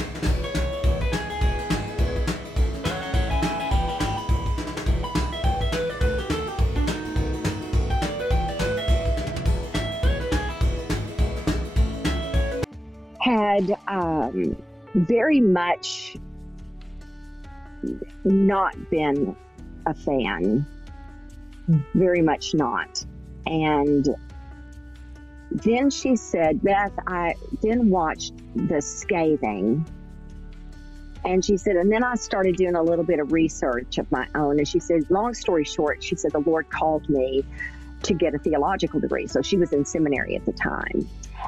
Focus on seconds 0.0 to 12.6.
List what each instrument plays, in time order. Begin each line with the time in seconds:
Already playing: steel-string acoustic guitar E3
0.00 upright bass C#2, steel-string acoustic guitar G#3 B3 E4
0.14 upright bass C#2, steel-string acoustic guitar E3 G#3 B3 E4, snare
0.22 upright bass E1, steel-string acoustic guitar E2 B2, kick, snare, crash
0.27 steel-string acoustic guitar E3 G#3 B3 E4
0.43 steel-string acoustic guitar E3 G#3 B3 E4, clean electric guitar C#5, muted upright bass stroke, ride
0.55 upright bass B1, steel-string acoustic guitar E3 G#3 B3 E4, snare, ride
0.72 steel-string acoustic guitar E3 G#3 B3 E4, ride
0.83 upright bass B1, steel-string acoustic guitar E2 B2 E3 G#3 B3 E4, kick, ride
1.01 steel-string acoustic guitar E3 G#3 B3 E4, clean electric guitar B4, muted upright bass stroke, kick, ride
1.12 upright bass C#2, steel-string acoustic guitar E3 G#3 B3 E4, clean electric guitar G#4, snare, ride
1.30 upright bass C#2, steel-string acoustic guitar E3 G#3 B3 E4, clean electric guitar G#4, ride
1.41 upright bass E1, steel-string acoustic guitar E2 B2 E3 G#3 B3 E4, clean electric guitar G#4, kick, ride
1.58 steel-string acoustic guitar E3 G#3 B3 E4, muted upright bass stroke, snare, ride
1.69 upright bass G#1, steel-string acoustic guitar E3 G#3 B3 E4, snare, ride
1.87 steel-string acoustic guitar E3 G#3 B3 E4, muted upright bass stroke, ride
1.98 upright bass B1, steel-string acoustic guitar E2 B2 E3 G#3 B3 E4, kick, ride
2.15 steel-string acoustic guitar E3 G#3 B3 E4, muted upright bass stroke, kick, ride
2.27 upright bass C#2, steel-string acoustic guitar E3 G#3 B3 E4, snare, ride
2.44 upright bass G#1, steel-string acoustic guitar E3 G#3 B3 E4, ride
2.56 upright bass A1, steel-string acoustic guitar A2 E3 A3 C#4 E4, kick, ride
2.73 steel-string acoustic guitar A3 C#4 E4, muted upright bass stroke, snare, ride
2.84 upright bass E2, steel-string acoustic guitar E3 A3 C#4 E4, clean electric guitar C#5 F#5, snare, ride
3.01 steel-string acoustic guitar A3 C#4 E4, clean electric guitar C#5 F#5, muted upright bass stroke, ride
3.13 upright bass E2, steel-string acoustic guitar A2 E3 A3 C#4 E4, clean electric guitar C#5 F#5, kick, ride
3.30 steel-string acoustic guitar A3 C#4 E4, clean electric guitar E5 G#5, kick, ride
3.42 upright bass F#2, steel-string acoustic guitar E3 A3 C#4 E4, clean electric guitar E5 G#5, snare, ride
3.59 upright bass F#2, steel-string acoustic guitar A3 C#4 E4, clean electric guitar E5 G#5, ride
3.70 upright bass E1, steel-string acoustic guitar E2 B2 E3 G#3 B3 E4, clean electric guitar G5 B5, kick, ride
3.87 steel-string acoustic guitar E3 G#3 B3 E4, clean electric guitar G5 B5, ride
3.99 upright bass G#1, steel-string acoustic guitar E3 G#3 B3 E4, clean electric guitar G5 B5, snare, ride
4.17 steel-string acoustic guitar E3 G#3 B3 E4, clean electric guitar B5, muted upright bass stroke, ride
4.28 upright bass B1, steel-string acoustic guitar E2 B2 E3 G#3 B3 E4, kick, ride
4.45 steel-string acoustic guitar E3 G#3 B3 E4, kick, ride
4.57 upright bass C#2, steel-string acoustic guitar E3 G#3 B3 E4, snare
4.67 snare
4.74 upright bass C#2, steel-string acoustic guitar E3 G#3 B3 E4, snare
4.86 upright bass E1, steel-string acoustic guitar E2 B2 E3 G#3 B3 E4, kick, ride
5.03 steel-string acoustic guitar E3 G#3 B3 E4, clean electric guitar B5, muted upright bass stroke, ride
5.14 upright bass B1, steel-string acoustic guitar E3 G#3 B3 E4, snare, ride
5.32 steel-string acoustic guitar E3 G#3 B3 E4, clean electric guitar E5, muted upright bass stroke, ride
5.44 upright bass B1, steel-string acoustic guitar E2 B2 E3 G#3 B3 E4, clean electric guitar G5, kick, ride
5.60 steel-string acoustic guitar E3 G#3 B3 E4, clean electric guitar E5, muted upright bass stroke, kick, ride
5.72 upright bass C#2, steel-string acoustic guitar E3 G#3 B3 E4, clean electric guitar B4, snare, ride
5.89 upright bass A#1, steel-string acoustic guitar E3 G#3 B3 E4, clean electric guitar D5, ride
6.01 upright bass B1, steel-string acoustic guitar B2 D#3 A3 B3 F#4, clean electric guitar B4, kick, ride
6.18 steel-string acoustic guitar A3 B3 F#4, clean electric guitar G4, muted upright bass stroke, snare, ride
6.30 upright bass D#2, steel-string acoustic guitar D#3 A3 B3 F#4, clean electric guitar A4, snare, ride
6.46 steel-string acoustic guitar A3 B3 F#4, clean electric guitar G4, ride
6.58 upright bass F#2, steel-string acoustic guitar B2 D#3 A3 B3 F#4, kick, ride
6.75 steel-string acoustic guitar A3 B3 F#4, clean electric guitar D4, muted upright bass stroke, kick, ride
6.86 upright bass G#2, steel-string acoustic guitar D#3 A3 B3 F#4, clean electric guitar D#4, snare, ride
7.04 upright bass A2, steel-string acoustic guitar A3 B3 F#4, ride
7.16 upright bass B1, steel-string acoustic guitar B2 D#3 A3 B3 F#4, kick, ride
7.32 steel-string acoustic guitar A3 B3 F#4, muted upright bass stroke, ride
7.44 upright bass F#2, steel-string acoustic guitar D#3 A3 B3 F#4, snare, ride
7.61 steel-string acoustic guitar A3 B3 F#4, muted upright bass stroke, ride
7.73 upright bass F#2, steel-string acoustic guitar B2 D#3 A3 B3 F#4, kick, ride
7.90 steel-string acoustic guitar A3 B3 F#4, clean electric guitar G5, kick, ride
8.01 upright bass A2, steel-string acoustic guitar D#3 A3 B3 F#4, clean electric guitar D5, snare, ride
8.19 upright bass D#2, steel-string acoustic guitar A3 B3 F#4, clean electric guitar B4, ride
8.31 upright bass E1, steel-string acoustic guitar E2 B2 E3 G#3 B3 E4, clean electric guitar G5, kick, ride
8.48 steel-string acoustic guitar E3 G#3 B3 E4, clean electric guitar D5, ride
8.59 upright bass G#1, steel-string acoustic guitar E3 G#3 B3 E4, clean electric guitar B4, snare, ride
8.76 steel-string acoustic guitar E3 G#3 B3 E4, clean electric guitar E5, muted upright bass stroke, ride
8.88 upright bass B1, steel-string acoustic guitar E2 B2 E3 G#3 B3 E4, kick, ride
9.05 steel-string acoustic guitar E3 G#3 B3 E4, muted upright bass stroke, kick, ride
9.17 upright bass C#2, steel-string acoustic guitar E3 G#3 B3 E4, snare
9.27 mid tom
9.34 upright bass C#2, steel-string acoustic guitar E3 G#3 B3 E4, floor tom
9.45 upright bass E1, steel-string acoustic guitar E2 B2 E3 G#3 B3 E4, kick, crash
9.62 steel-string acoustic guitar E3 G#3 B3 E4, ride
9.74 upright bass G#1, steel-string acoustic guitar E3 G#3 B3 E4, clean electric guitar E5, snare, ride
9.91 steel-string acoustic guitar E3 G#3 B3 E4, muted upright bass stroke, ride
10.03 upright bass B1, steel-string acoustic guitar E2 B2 E3 G#3 B3 E4, clean electric guitar C#5, kick, ride
10.20 steel-string acoustic guitar E3 G#3 B3 E4, clean electric guitar B4, muted upright bass stroke, snare, ride
10.31 upright bass B1, steel-string acoustic guitar E3 G#3 B3 E4, clean electric guitar G#4, kick, snare, ride
10.49 steel-string acoustic guitar E3 G#3 B3 E4, clean electric guitar E4, muted upright bass stroke, ride
10.61 upright bass E1, steel-string acoustic guitar E2 B2 E3 G#3 B3 E4, kick, ride
10.77 steel-string acoustic guitar E3 G#3 B3 E4, muted upright bass stroke, ride
10.89 upright bass G#1, steel-string acoustic guitar E3 G#3 B3 E4, snare, ride
11.06 steel-string acoustic guitar E3 G#3 B3 E4, muted upright bass stroke, ride
11.18 upright bass B1, steel-string acoustic guitar E2 B2 E3 G#3 B3 E4, kick, ride
11.35 steel-string acoustic guitar E3 G#3 B3 E4, muted upright bass stroke, snare, ride
11.47 upright bass B1, steel-string acoustic guitar E3 G#3 B3 E4, kick, snare, ride
11.64 steel-string acoustic guitar E3 G#3 B3 E4, muted upright bass stroke, ride
11.75 upright bass A1, steel-string acoustic guitar A2 E3 A3 C#4 E4, kick, ride
11.93 steel-string acoustic guitar A3 C#4 E4, muted upright bass stroke, ride
12.04 upright bass C#2, steel-string acoustic guitar E3 A3 C#4 E4, clean electric guitar E5, snare, ride
12.22 steel-string acoustic guitar A3 C#4 E4, muted upright bass stroke, ride
12.34 upright bass E2, steel-string acoustic guitar A2 E3 A3 C#4 E4, clean electric guitar C#5, kick, ride
12.51 steel-string acoustic guitar A3 C#4 E4, clean electric guitar B4, muted upright bass stroke, snare, ride